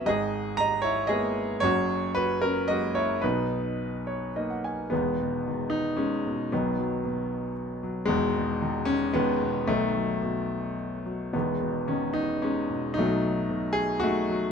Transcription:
<<
  \new Staff \with { instrumentName = "Grand piano" } { \time 3/4 \key b \major \tempo 4 = 113 << { r2. | r2. | r4. cis''8 dis''16 fis''16 gis''8 | \key e \major r2. |
r2. | r2. | r2. | r2. |
r2. | } \\ { dis''4 ais''8 cis''8 dis''4 | cis''4 b'8 ais'8 dis''8 cis''8 | b'2 r4 | b4. dis'8 cis'4 |
b2 r4 | gis4. cis'8 b4 | a2 r4 | b4 cis'8 dis'8 cis'4 |
dis'4. gis'8 fis'4 | } >> }
  \new Staff \with { instrumentName = "Grand piano" } { \clef bass \time 3/4 \key b \major << { gis'4 dis''8 e'8 gis'4 | fis'4 fis'8 cis'8 fis'8 e'8 | dis'2 r4 | \key e \major <dis gis>4. r8 gis4 |
<dis fis>2 r4 | <b, dis>4. r8 <dis gis>4 | <dis fis>2 r4 | <dis gis>4. r8 gis4 |
<fis a>4. r8 <a dis'>4 | } \\ { <gis,, gis,>2 <gis ais b>4 | <fis,, fis,>2 <fis gis ais>4 | <b,, b,>2 <ais b dis'>4 | <e,, e,>8 b,8 dis4. b,8 |
<b,, b,>8 fis8 b,4. fis8 | <e,, e,>8 b,8 dis4. b,8 | <b,, b,>8 fis8 b,4. fis8 | <e,, e,>8 b,8 dis4. b,8 |
<b,, b,>8 fis8 b,4. fis8 | } >> }
>>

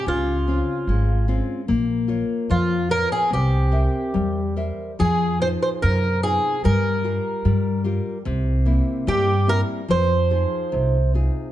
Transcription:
<<
  \new Staff \with { instrumentName = "Twelve-string acoustic guitar" } { \time 2/4 \key f \minor \tempo 4 = 73 f'4. r8 | r4 f'8 bes'16 aes'16 | g'4. r8 | aes'8 c''16 c''16 bes'8 aes'8 |
bes'4. r8 | r4 g'8 bes'8 | c''4. r8 | }
  \new Staff \with { instrumentName = "Nylon-string guitar" } { \time 2/4 \key f \minor des8 <c' des' f'>8 aes8 <c' des' f'>8 | bes8 <f' bes' des''>8 f8 <f' bes' des''>8 | c'8 <bes' c'' e''>8 g8 <bes' c'' e''>8 | f8 <ees' f' aes'>8 c8 <ees' f' aes'>8 |
g8 <f' g' bes'>8 g8 <f' g' bes'>8 | c8 <bes c' e'>8 g8 <bes c' e'>8 | f8 <ees' f' aes'>8 c8 <ees' f' aes'>8 | }
  \new Staff \with { instrumentName = "Upright bass" } { \clef bass \time 2/4 \key f \minor des,4 aes,,4 | bes,,4 f,4 | c,4 e,4 | f,4 ges,4 |
g,4 g,4 | c,4 g,4 | f,4 c,4 | }
>>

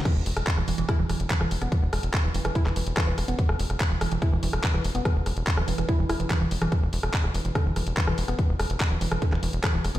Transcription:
<<
  \new Staff \with { instrumentName = "Synth arpeggio sound" } { \clef bass \time 4/4 \tempo 4 = 144 e16 r4 e16 e16 e16 e'16 e16 e16 r16 e16 e16 r16 b16 | e16 r4 e16 e16 e16 e'16 e16 e16 r16 e16 e16 r16 b16 | e16 r4 e16 e16 e16 e'16 e16 e16 r16 e16 e16 r16 b16 | e16 r4 e16 e16 e16 e'16 e16 e'16 e16 e16 e16 r16 e16 |
e16 r4 e16 e16 e16 d16 e16 e16 r16 e16 e16 r16 b16 | e16 r4 e16 e16 e16 d16 e16 e16 r16 e16 e16 r16 b16 | }
  \new Staff \with { instrumentName = "Analog synth bass" } { \clef bass \time 4/4 r16 e,,16 e,,16 e,,16 r16 e,,16 e,,16 e,,16 r16 e,,16 e,,16 e,,16 r16 e,,16 e,,16 e,,16 | r16 e,,16 e,,16 e,,16 r16 d,,16 e,,16 e,,16 r16 e,,16 e,,16 e,,16 r16 e,,16 e,,16 e,,16 | r16 e,,16 e,,16 e,,16 r16 e,,16 e,,16 e,,16 r16 e,,16 e,,16 e,,16 r16 e,,16 e,,16 e,,16 | r16 e,,16 e,,16 e,,16 r16 d,,16 e,,16 e,,16 r16 e,,16 e,,16 e,,16 r16 e,,16 e,,16 e,,16 |
r16 e,,16 e,,16 e,,16 r16 e,,16 e,,16 e,,16 r16 e,,16 e,,16 e,,16 r16 e,,16 e,,16 e,,16 | r16 e,,16 e,,16 e,,16 r16 d,,16 e,,16 e,,16 r16 e,,16 e,,16 e,,16 r16 e,,16 e,,16 e,,16 | }
  \new DrumStaff \with { instrumentName = "Drums" } \drummode { \time 4/4 <cymc hh bd ss>8 hho16 <hh ss>16 <hc hh bd>16 ss16 hho16 hh16 <hh bd ss>8 <hho ss>16 hh16 <hc hh bd>16 ss16 hho16 <hh ss>16 | <hh bd>8 <hho ss>16 hh16 <hc hh bd ss>8 hho16 <hh ss>16 <hh bd>16 <hc ss>16 hho16 hh16 <hc hh bd ss>8 <hho ss>16 hh16 | <hh bd>16 ss16 hho16 <hh ss>16 <hc hh bd>8 <hho ss>16 hh16 <hh bd ss>8 hho16 <hh ss>16 <hc hh bd>16 ss16 hho16 hh16 | <hh bd ss>8 <hho ss>16 hh16 <hc hh bd>16 ss16 hho16 <hh ss>16 <hh bd>8 <hho ss>16 hh16 <hc hh bd ss>8 hho16 <hh ss>16 |
<hh bd ss>8 hho16 <hh ss>16 <hc hh bd>16 ss16 hho16 hh16 <hh bd ss>8 <hho ss>16 hh16 <hc hh bd>16 ss16 hho16 <hh ss>16 | <hh bd>8 <hho ss>16 hh16 <hc hh bd ss>8 hho16 <hh ss>16 <hh bd>16 <hc ss>16 hho16 hh16 <hc hh bd ss>8 <hho ss>16 hh16 | }
>>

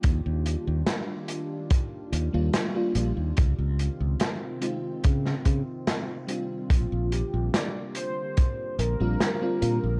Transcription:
<<
  \new Staff \with { instrumentName = "Soft synth lead" } { \time 4/4 \key bes \major \tempo 4 = 72 r1 | r1 | f'8 g'8 d''8 c''4 bes'4. | }
  \new Staff \with { instrumentName = "FM electric piano" } { \time 4/4 \key bes \major <g bes d' f'>2~ <g bes d' f'>8. <g bes d' f'>8 <g bes d' f'>16 <g bes d' f'>16 r16 | r4. <aes c' ees' f'>16 r4. r16 <g c' d' f'>8~ | <g c' d' f'>2~ <g c' d' f'>8. <g c' d' f'>8 <g c' d' f'>16 <g c' d' f'>16 r16 | }
  \new Staff \with { instrumentName = "Ambient pad" } { \time 4/4 \key bes \major <ees d' f' g'>1 | <c ees c'>1 | <d bes g'>1 | }
  \new Staff \with { instrumentName = "Fingered electric bass" } { \clef bass \time 4/4 \key bes \major ees,16 ees,16 r16 ees,16 r4. ees,16 ees,16 r8 bes,,16 ees,16 | des,16 des,16 r16 des,16 r4 des16 r16 des16 r4 r16 | bes,,16 bes,,16 r16 bes,,16 r4. bes,,16 bes,,16 r8 bes,16 bes,,16 | }
  \new DrumStaff \with { instrumentName = "Drums" } \drummode { \time 4/4 <hh bd>8 hh8 <hh sn>8 hh8 <hh bd>8 hh8 <hh sn>8 hh8 | <hh bd>8 hh8 <hh sn>8 hh8 <hh bd>16 sn16 <hh bd>8 <hh sn>8 hh8 | <hh bd>8 hh8 <hh sn>8 hh8 <hh bd>8 hh8 <hh sn>8 hh8 | }
>>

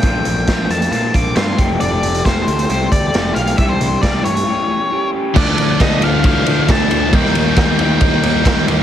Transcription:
<<
  \new Staff \with { instrumentName = "Lead electric guitar" } { \time 4/4 \key f \major \tempo 4 = 135 g''4. a''8 a''8 d'''8 c'''8. r16 | d''4 c''4 c''8 d''4 f''8 | e''16 c''8. d''8 des''2 r8 | \key d \phrygian d''4 ees''8 f''8 f''4 a''4 |
g''4. g''2 r8 | }
  \new Staff \with { instrumentName = "Clean electric guitar" } { \time 4/4 \key f \major <bes, d bes c' f'>4 <bes, d bes c' f'>4 <d bes c' f'>8 <bes c' f'>8 <d bes c' f'>8 <f a c' g'>8 | <f a c' g'>4 <f a c' g'>4 <f a c' g'>8 <a c' g'>8 <f a c' g'>8 <a c' g'>8 | <c e g d' g'>4 <c e g d' g'>4 <a, e g cis' g'>8 <g cis' g'>8 <e g cis' g'>8 <g cis' g'>8 | \key d \phrygian r1 |
r1 | }
  \new Staff \with { instrumentName = "Distorted electric guitar" } { \time 4/4 \key f \major r1 | r1 | r1 | \key d \phrygian <d f a d'>8 <f a d'>8 <d f a d'>8 <d f a d'>8 <d f a d'>8 <d f a d'>8 <d f a d'>8 <f a d'>8 |
<ees g bes ees'>8 <g bes ees'>8 <ees g bes ees'>8 <ees g bes ees'>8 <ees g bes ees'>8 <ees g bes ees'>8 <ees g bes ees'>8 <g bes ees'>8 | }
  \new Staff \with { instrumentName = "Overdriven electric guitar" } { \time 4/4 \key f \major r1 | r1 | r1 | \key d \phrygian <d f a d'>4 <d f a d'>8 <f a d'>4 <f a d'>8 <d f a d'>4 |
<ees g bes ees'>4 <ees g bes ees'>8 <g bes ees'>4 <g bes ees'>8 <ees g bes ees'>4 | }
  \new Staff \with { instrumentName = "Picked electric bass" } { \clef bass \time 4/4 \key f \major bes,,8 bes,,8 bes,,8 f,8 bes,8 bes,,8 g,8 f,,8 | f,,8 f,,8 f,,8 d,8 c,8 d,8 f,,8 b,,8 | c,8 c,8 c,8 g,8 r2 | \key d \phrygian d,8 d,8 d,8 d,8 d,8 d,8 d,8 d,8 |
ees,8 ees,8 ees,8 ees,8 ees,8 ees,8 ees,8 ees,8 | }
  \new DrumStaff \with { instrumentName = "Drums" } \drummode { \time 4/4 <hh bd>8 hh8 <hh bd sn>8 hh16 hh16 hh8 <hh bd>8 <hh sn>8 <hh bd>8 | hh8 hh16 hh16 <hh bd sn>8 hh16 hh16 hh8 <hh bd>8 <hh sn>8 hh16 hh16 | <hh bd>8 hh8 <hh bd sn>8 hh16 hh16 r4 r4 | <cymc bd>8 cymr8 <bd cymr sn>8 cymr8 <bd cymr>8 cymr8 <bd cymr sn>8 cymr8 |
<bd cymr>16 sn16 cymr8 <bd cymr sn>8 cymr8 <bd cymr>8 cymr8 <bd cymr sn>8 cymr8 | }
>>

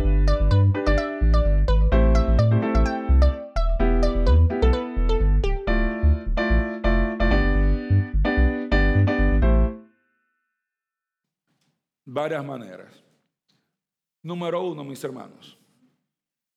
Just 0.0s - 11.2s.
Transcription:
<<
  \new Staff \with { instrumentName = "Synth pluck" } { \time 4/4 \key a \minor \tempo 4 = 128 r8 d''16 r16 b'16 r8 d''16 e''16 r8 d''16 r8 b'16 r16 | r8 e''16 r16 d''16 r8 e''16 g''16 r8 d''16 r8 e''16 r16 | r8 d''16 r16 b'16 r8 a'16 b'16 r8 a'16 r8 g'16 r16 | r1 |
r1 | r1 | }
  \new Staff \with { instrumentName = "Grand piano" } { \time 4/4 \key a \minor <d' g' b'>4 r8 <d' g' b'>16 <d' g' d''>4. r8. | <a c' e' g' c''>4 r16 <a c' e' g' c''>16 <a c' e' g' a'>4. r4 | <b e' g'>4~ <b e' g'>16 r16 <b e' g'>16 <b e' a'>4. r8. | <a e' f' d''>4~ <a e' f' d''>16 r16 <a e' f' d''>8. r16 <a e' f' d''>8 r16 <a e' f' d''>16 <b d' g' d''>8~ |
<b d' g' d''>4 r8 <b d' g' d''>8. r16 <b d' g' d''>8 r16 <b d' g' d''>8 r16 | <a e' g' c''>8 r2. r8 | }
  \new Staff \with { instrumentName = "Sub bass" } { \clef bass \time 4/4 \key a \minor g,,8. g,,16 g,8 r16 g,,16 r8 a,,8 g,,8 gis,,8 | a,,8. a,,16 a,8 r16 a,,16 r8 c,8 r8 dis,,8 | e,,8. e,,16 e,8 r16 b,,16 r8 e,,8 g,,8 cis,,16 r16 | d,,8 r16 d,16 r16 d,,16 r16 a,,16 r8 f,,8 r16 f,,16 g,,16 fis,,16 |
g,,8 r16 g,16 r16 g,,16 r16 b,,16 r8 g,,8 g,16 r16 g,,16 gis,,16 | a,,8 r2. r8 | }
>>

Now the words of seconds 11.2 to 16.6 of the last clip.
Varias maneras. Número uno, mis hermanos,